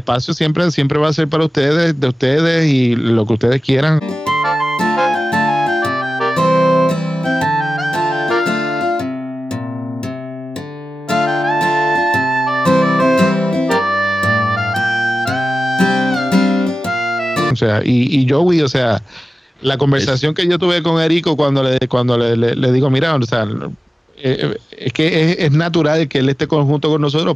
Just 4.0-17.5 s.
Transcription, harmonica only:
4.27 4.43 C6 loud
4.44 4.51 D5 medium
4.44 4.52 F5 medium
4.44 4.64 A5 medium
4.62 4.79 C6 medium
4.80 4.97 A5 medium
4.97 5.05 C5 medium
4.97 5.05 F5 medium
4.97 5.17 G#5 medium
5.15 5.32 G5 medium
5.32 5.51 A5 medium
5.50 5.67 G#5 medium
5.67 5.86 G5 medium
5.85 6.04 D5 medium
6.02 6.19 G5 medium
6.20 6.28 G4 medium
6.20 6.29 A#4 medium
6.20 6.39 D5 medium
6.38 6.88 C5 loud
7.25 7.44 G5 medium
7.43 7.62 A5 medium
7.61 7.77 G5 medium
7.78 7.97 G5 loud
7.96 8.14 A5 medium
8.12 8.29 G5 medium
8.31 8.39 A#4 medium
8.31 8.38 D5 medium
8.31 8.98 F5 loud
11.09 11.26 F5 medium
11.27 11.43 G5 medium
11.44 12.50 A5 loud
12.48 12.67 D5 medium
12.66 12.85 C5 medium
12.83 13.02 D5 medium
13.01 13.29 C5 loud
13.70 13.77 G4 medium
13.70 13.78 A#4 medium
13.70 14.53 D5 loud
14.56 14.73 F5 medium
14.74 15.23 G5 loud
15.26 16.18 G5 loud
16.18 16.62 F5 loud
16.85 17.21 F5 loud
17.19 17.36 E5 medium
17.36 17.51 D5 medium

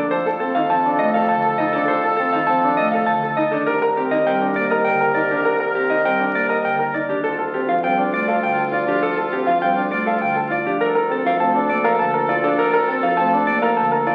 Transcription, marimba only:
0.00 0.16 F3 medium
0.56 0.75 D#3 medium
0.70 0.90 F3 medium
1.00 1.19 A3 medium
1.30 1.49 D3 medium
1.74 1.94 D#3 medium
2.34 2.53 D#3 medium
2.49 2.68 F3 medium
2.79 2.98 A3 medium
3.08 3.27 D3 medium
3.53 3.72 D#3 medium
4.12 4.31 D#3 medium
4.27 4.46 G3 medium
4.56 4.76 A#3 medium
4.86 5.06 D3 medium
5.31 5.50 D#3 medium
5.90 6.09 D#3 medium
6.05 6.24 G3 medium
6.35 6.54 A#3 medium
6.65 6.84 D3 medium
7.10 7.29 D#3 medium
7.68 7.88 F3 medium
7.84 8.03 G3 medium
8.13 8.32 A3 medium
8.42 8.62 D3 medium
8.87 9.06 F3 medium
9.46 9.66 F3 medium
9.61 9.81 G3 medium
9.91 10.10 A3 medium
10.21 10.40 D3 medium
10.65 10.85 F3 medium
11.25 11.44 F3 medium
11.40 11.59 A3 medium
11.70 11.89 A#3 medium
11.85 12.04 F3 medium
12.00 12.19 D3 medium
12.44 12.63 F3 medium
13.03 13.22 F3 medium
13.19 13.37 A3 medium
13.48 13.67 A#3 medium
13.78 13.97 D3 medium

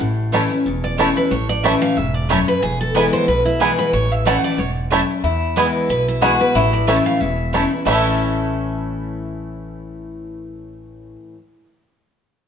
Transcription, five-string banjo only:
0.34 0.41 A3 medium
0.34 0.42 C#4 medium
0.34 0.42 E4 medium
0.99 1.07 A3 medium
0.99 1.07 C#4 medium
0.99 1.07 E4 medium
1.65 1.72 A3 medium
1.65 1.73 C#4 medium
1.65 1.73 E4 medium
2.30 2.38 A3 medium
2.30 2.38 C#4 medium
2.30 2.38 E4 medium
2.96 3.03 B3 medium
2.96 3.04 E4 medium
3.61 3.69 B3 medium
3.61 3.69 E4 medium
4.27 4.34 A3 medium
4.27 4.34 C#4 medium
4.27 4.35 E4 medium
4.92 5.00 A3 medium
4.92 5.00 C#4 medium
4.92 5.00 E4 medium
5.57 5.65 B3 medium
5.57 5.65 E4 medium
6.22 6.30 B3 medium
6.22 6.31 E4 medium
6.89 6.96 A3 medium
6.89 6.96 C#4 medium
6.89 6.97 E4 medium
7.54 7.62 A3 medium
7.54 7.62 C#4 medium
7.54 7.62 E4 medium
7.87 11.16 A3 medium
7.87 11.18 C#4 medium
7.91 11.20 E4 medium
7.91 11.22 A4 medium

